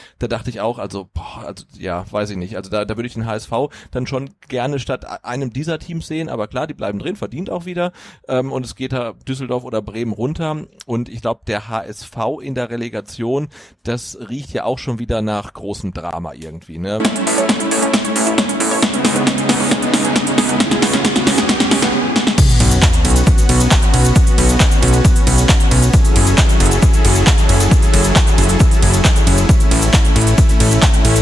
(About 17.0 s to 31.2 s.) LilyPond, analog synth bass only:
\new Staff \with { instrumentName = "Analog synth bass" } { \clef bass \time 4/4 \key b \mixolydian \tempo 4 = 135 r8 a,,8 r8 a,,8 r8 a,,8 r8 a,,8 | r8 cis,8 r8 cis,8 r8 cis,8 r8 cis,8 | r8 cis,8 r8 cis,8 r8 cis,8 r4 | r8 b,,8 r8 b,,8 r8 b,,8 r8 b,,8 |
r8 b,,8 r8 b,,8 r8 b,,8 r8 b,,8 | r8 fis,,8 r8 fis,,8 r8 fis,,8 r8 fis,,8 | r8 fis,,8 r8 fis,,8 r8 fis,,8 r8 fis,,8 | r8 a,,8 r8 a,,8 r8 a,,8 r8 a,,8 | }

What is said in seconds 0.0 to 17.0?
da dachte ich auch, also, boah, also ja, weiß ich nicht. Also da, da würde ich den HSV dann schon gerne statt einem dieser Teams sehen, aber klar, die bleiben drin, verdient auch wieder. Ähm, und es geht da Düsseldorf oder Bremen runter. Und ich glaube, der HSV in der Relegation, das riecht ja auch schon wieder nach großem Drama irgendwie, ne?